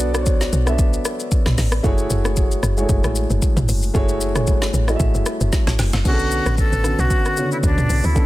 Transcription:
Already playing: B1 B3 D4 F#4 A4 C#5 D5
0.00 shaker
0.13 B3 D4 F#4 A4 C5, cross-stick, shaker
0.22 C#5
0.26 kick, shaker
0.41 snare, shaker
0.53 B1, shaker
0.66 B3 D4 F#4 A4 E5, cross-stick, shaker
0.79 kick, shaker
0.93 shaker
1.05 cross-stick, shaker
1.20 shaker
1.31 kick, shaker
1.46 B1, cross-stick, snare, mid tom, shaker
1.58 A1, snare, open hi-hat, shaker
1.72 cross-stick, shaker
1.83 F#1 A3 E4 F#4 G#4 C#5, kick, shaker
1.98 shaker
2.10 F#1, shaker
2.24 A3 E4 F#4 G#4 C#5, cross-stick, shaker
2.36 kick, shaker
2.51 shaker
2.63 F#1, cross-stick, shaker
2.77 G#3 E4 F#4 G#4 C#5, shaker
2.83 A3
2.89 F#1, kick, shaker
3.04 A1, cross-stick, shaker
3.16 shaker
3.30 F#1, shaker
3.42 kick, shaker
3.57 A1, mid tom, shaker
3.69 F#1, open hi-hat, shaker
3.82 shaker
3.94 F#1 A3 E4 F#4 G#4 C#5, kick, shaker
4.09 shaker
4.21 shaker
4.35 A3 E4 F#4 G#4 C#5, cross-stick, mid tom, shaker
4.47 kick, shaker
4.62 snare, shaker
4.74 A1, shaker
4.87 A3 E4 F#4 G#4 D#5, cross-stick, shaker
4.96 E5
5.00 A1, kick, shaker
5.15 F#1, shaker
5.26 cross-stick, shaker
5.41 F#1, shaker
5.53 kick, snare, shaker
5.67 A1, snare, shaker
5.79 F#1, snare, open hi-hat, shaker
5.93 F#1, snare, shaker
6.04 B1 D3 B3 C#4 F#4 G#4, kick, crash, shaker
6.13 A4
6.19 shaker
6.31 shaker
6.46 A1, cross-stick, shaker
6.58 A4, kick, shaker
6.72 A1, shaker
6.83 D3 B3 C#4 F#4, cross-stick, shaker
6.99 B1 F#4, shaker
7.10 kick, shaker
7.25 cross-stick, shaker
7.36 C#3 B3 F#4 C#5, shaker
7.42 D3
7.52 E4, shaker
7.63 D2 D4, kick, shaker
7.78 mid tom, shaker
7.90 B1, open hi-hat, shaker
8.04 D2 E4, shaker
8.15 B1 D3 B3 C#4 A4, kick, shaker

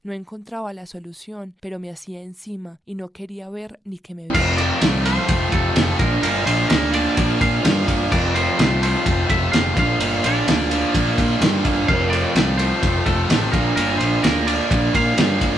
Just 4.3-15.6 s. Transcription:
4.34 F1 F2 C3 F3 A3 C4 F4 F5, kick, crash
4.57 F3 A3 C4 F4 D5, ride
4.80 C2 F2 C3 F3 A3 C4 F4, snare, ride
5.04 F3 A3 C4 F4 C5, ride
5.28 F1 A3, kick, ride
5.51 F1 C3 F3 A3 C4 F4 A4, kick, ride
5.74 F1 F3 A3 C4 F4, snare, ride
5.98 A#1 A#2 D3 A#3 D4 F4 A#4, kick, ride
6.22 G1 A#2 D3 A#3 D4 F4 A#4, ride
6.45 A#1 F3 A#3 D4 F4 C5, ride
6.69 D2 A#2 D3 A#3 D4 F4 A#4, snare, ride
6.92 F3 A#3 D4 F4 D5, ride
7.16 A#1 A#3, kick, ride
7.39 A#2 A#3 D4 F4 F5, kick, ride
7.63 G2 D3 F3 A#3 D4 F4, snare, ride
7.87 G1 A#3, kick, ride
8.10 F1 F2 C3 F3 A3 C4 F4 D5, kick, crash
8.34 F3 A3 C4 F4 C5, ride
8.57 C2 F2 C3 F3 A3 C4 F4, snare, ride
8.81 F3 A3 C4 F4 C5, ride
9.05 F1 A3, kick, ride
9.29 F1 C3 F3 A3 C4 F4 E5, kick, ride
9.52 F1 F3 A3 C4 F4 F5, snare, ride
9.76 A#1 A#2 D3 A#3 D4 F4 F5, kick, ride
9.99 G1 A#2 D3 A#3 D4 F4, ride
10.23 A#1 F3 A#3 D4 F4 D5, ride
10.46 D2 A#2 D3 A#3 D4 F4, snare, ride
10.70 F3 A#3 D4 F4, ride
10.93 A#1 A#3, kick, ride
11.17 A#2 A#3 D4 F4 C5, kick, ride
11.40 G2 D3 F3 A#3 D4 F4, snare, ride
11.64 G1 A#3, kick, ride
11.87 F1 F2 C3 F3 A3 C4 F4 F5, kick, crash
12.10 A3 C4 F4 D5, ride
12.14 F3
12.35 C2 F2 C3 F3 A3 C4 F4, snare, ride
12.58 F3 A3 C4 F4 C5, ride
12.82 F1 A3, kick, ride
13.05 F1 C3 F3 A3 C4 F4 A4, kick, ride
13.29 A1 F3 A3 C4 F4, snare, ride
13.52 A#1 A#2 D3 A#3 D4 F4 A#4, kick, ride
13.76 G1 A#2 D3 A#3 D4 F4 A#4, ride
13.98 A#1 F3 A#3 D4 F4 C5, ride
14.23 D2 A#2 D3 A#3 D4 F4 A#4, snare, ride
14.46 F3 A#3 D4 F4 D5, ride
14.71 A#1 A#3, kick, ride
14.93 A#2 A#3 D4 F4 F5, kick, ride
15.16 G2 D3 F3 A#3 D4 F4, snare, ride
15.40 G1 A#3, kick, ride

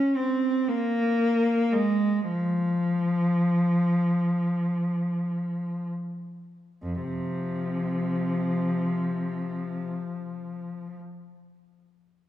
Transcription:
Already playing: C#4
0.16 C4
0.69 A#3
1.73 G#3
2.29 F3
6.82 F2
7.04 C3 F3

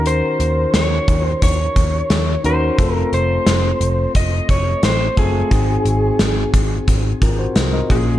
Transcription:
Already playing: D#2 D#3 C#4 D#4 F#4 A#4
0.06 C5, closed hi-hat
0.40 D#2, closed hi-hat
0.74 D#2 C#5, snare, closed hi-hat
1.08 D#2, kick, closed hi-hat
1.24 C5
1.42 D#2 C#5, kick, closed hi-hat
1.76 D#2, kick, closed hi-hat
2.10 D#2, snare, closed hi-hat
2.44 D#2 C#4 D#4 F#4 A#4 C5, closed hi-hat
2.78 F1 A3 C4 F4 A4, kick, closed hi-hat
2.94 A#4
3.13 F1 C5, closed hi-hat
3.47 F1, snare, closed hi-hat
3.81 F1, closed hi-hat
4.15 F1 D#5, kick, closed hi-hat
4.49 F1 C#5, kick, closed hi-hat
4.83 A1 C5, snare, closed hi-hat
5.17 F#1 A3 C4 F4 G#4 A4, kick, closed hi-hat
5.51 G#1 G#2 C4 D#4 F#4 G#4, kick, closed hi-hat
5.85 G#1, closed hi-hat
6.19 G#1, snare, closed hi-hat
6.54 G#1, kick, closed hi-hat
6.88 G#1, kick, closed hi-hat
7.22 G#1 F4 A#4, kick, closed hi-hat
7.39 F#4 C5
7.56 C2, snare, closed hi-hat
7.73 A#4 D#5
7.90 A#1 A#2 A#3 C#4 F4 G#4, kick, closed hi-hat

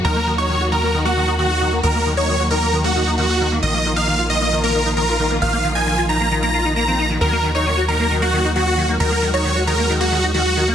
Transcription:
Already playing: F#3 A#3 F#4
0.05 D#2 D#3 A#4
0.16 A#3
0.27 D#3
0.38 D#4 C#5
0.49 D#3
0.61 F#4
0.72 D#3 A#4
0.83 A#3
0.94 D#3
1.05 A#3 F#4
1.17 D#3
1.28 D#4
1.39 D#3 F#4
1.50 F#4
1.61 D#3
1.73 A#3
1.83 D#2 D#3 A#4
1.95 A#3
2.06 D#3
2.17 D#4 C#5
2.29 D#3
2.40 F#4
2.51 D#3 A#4
2.62 A#3
2.73 D#3
2.84 A#3 F#4
2.96 D#3
3.07 D#4
3.18 D#3 F#4
3.30 F#4
3.41 D#3
3.52 A#3
3.63 A#1 D#3 F3 F4 D#5
3.74 A#3
3.85 D#3
3.96 D#4 F5
4.08 D#3
4.19 F4
4.30 D#3 D#5
4.41 A#3
4.52 D#3
4.64 A#3 A#4
4.75 D#3
4.86 D#4
4.97 D#3 A#4
5.08 F4
5.20 D#3
5.31 A#3
5.42 A#1 D#3 F5
5.53 A#3
5.64 D#3
5.75 D#4 G#5
5.87 D#3
5.98 F4
6.09 D#3 A#5
6.20 A#3
6.31 D#3
6.43 A#3 A#5
6.54 F4
6.65 D#4
6.76 A#3 A#5
6.88 C4
6.99 D#4
7.10 D#3
7.21 D#2 D#3 F#3 A#3 F#4 A#4
7.32 A#3
7.43 D#3
7.55 D#4 C#5
7.66 D#3
7.77 F#4
7.88 D#3 A#4
7.99 A#3
8.11 D#3
8.22 A#3 F#4
8.33 D#3
8.44 D#4
8.56 D#3 F#4
8.67 F#4
8.78 D#3
8.89 A#3
9.00 D#2 D#3 G#3 A#4
9.11 A#3
9.22 D#3
9.34 D#4 C#5
9.45 D#3
9.56 F#4
9.67 D#3 A#4
9.78 A#3
9.90 D#3
10.01 A#3 F#4
10.12 D#3
10.23 D#4
10.34 D#3 F#4
10.45 F#4
10.57 D#3
10.68 A#3

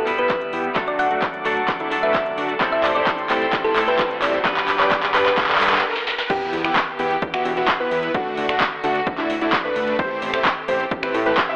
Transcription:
Already playing: B3 E4 F#4 G4 E5 B5, riser
0.05 E1 G3 B3 E4 B4, open hi-hat
0.18 B3 E4 B4, closed hi-hat
0.30 kick, clap, closed hi-hat
0.41 closed hi-hat
0.53 E2 B3 E4 G4, open hi-hat
0.64 closed hi-hat
0.75 F#3 A3 D4 F#4 A4 F#5 D6, kick, clap, closed hi-hat
0.87 D5, closed hi-hat
0.99 D2 F#5, open hi-hat
1.11 A3 D4 F#4, closed hi-hat
1.22 kick, clap, closed hi-hat
1.34 closed hi-hat
1.45 D2 F#3 A3 D4 F#4 A4, open hi-hat
1.68 D2, kick, clap, closed hi-hat
1.80 A3 D4 E4, closed hi-hat
1.90 D1 F#3 A3 D4 A4, open hi-hat
2.03 A3 D4 B4 E5
2.15 kick, clap, closed hi-hat
2.26 closed hi-hat
2.37 D2 A3 D4 F#4, open hi-hat
2.49 closed hi-hat
2.59 A2 G3 A3 C4 E4 G4 A4 C5 G5 C6, kick, clap, closed hi-hat
2.72 E5, closed hi-hat
2.84 A1 D5, clap, open hi-hat
2.95 A3 C4 E4 G4 C5 D5, closed hi-hat
3.07 kick, clap, closed hi-hat
3.18 closed hi-hat
3.29 A1 A2 G3 A3 C4 E4 G4 A4 C5, clap, open hi-hat
3.42 closed hi-hat
3.53 A1, kick, clap, closed hi-hat
3.64 A3 C4 E4 G4 A4 B4, closed hi-hat
3.75 A2 G3 C4 E4 A4, clap, open hi-hat
3.88 A3 C4 E4 G4 B4 E5, closed hi-hat
3.99 kick, clap, closed hi-hat
4.11 closed hi-hat
4.22 A1 A3 C4 E4 G4 C5 D5, clap, open hi-hat
4.34 closed hi-hat
4.44 G2 G3 B3 D4 G4 B4 G5 D6, kick, clap, closed hi-hat
4.57 clap, closed hi-hat
4.68 G1, clap, open hi-hat
4.79 D4 G4 B4 D5, clap, closed hi-hat
4.91 kick, clap, closed hi-hat
5.03 clap, closed hi-hat
5.14 G1 G2 G3 B3 D4 G4 B4, clap, open hi-hat
5.26 B4, clap, closed hi-hat
5.37 G1, kick, clap, closed hi-hat
5.44 clap
5.49 D4 G4 A4, clap, closed hi-hat
5.55 clap
5.60 G2 G3 B3 D4 B4, clap, open hi-hat
5.67 clap
5.72 D4 G4 A4, clap
5.78 clap
5.96 snare
6.07 snare
6.18 snare
6.30 E3 B3 E4 G4, kick, closed hi-hat, crash, sub drop
6.53 E2, open hi-hat
6.64 B3 E4 G4, finger snap, closed hi-hat
6.76 kick, clap, closed hi-hat
6.99 E2 B3 E4 G4, open hi-hat
7.11 closed hi-hat
7.22 E2, kick, closed hi-hat
7.34 B3 E4 F#4, finger snap
7.45 E1, open hi-hat
7.57 B3 E4 F#4, closed hi-hat
7.68 kick, clap, closed hi-hat
7.80 B3 E4 B4
7.91 E2, open hi-hat
8.03 closed hi-hat
8.14 D3 A3 D4 F#4, kick, closed hi-hat
8.37 D2, open hi-hat
8.49 A3 D4 F#4, finger snap, closed hi-hat
8.60 kick, clap, closed hi-hat
8.84 D2 A3 D4 F#4, open hi-hat
8.95 closed hi-hat
9.07 D2, kick, closed hi-hat
9.18 A3 D4 E4, clap
9.30 D1, open hi-hat
9.41 A3 D4 E4, closed hi-hat
9.53 kick, clap, closed hi-hat
9.64 A3 D4 B4
9.76 D2, open hi-hat
9.88 closed hi-hat
9.99 C3 A3 C4 E4 G4 C5, kick, closed hi-hat
10.22 A1, open hi-hat
10.33 A3 C4 E4 G4 C5, finger snap, closed hi-hat
10.45 kick, clap, closed hi-hat
10.68 A1 A3 C4 E4 G4 C5, open hi-hat
10.80 closed hi-hat
10.91 A1, kick, closed hi-hat
11.03 A3 C4 E4 G4 B4, finger snap
11.14 A2, open hi-hat
11.26 A3 C4 E4 G4 B4, closed hi-hat
11.37 kick, clap, closed hi-hat
11.49 A3 C4 E4 G4 E5

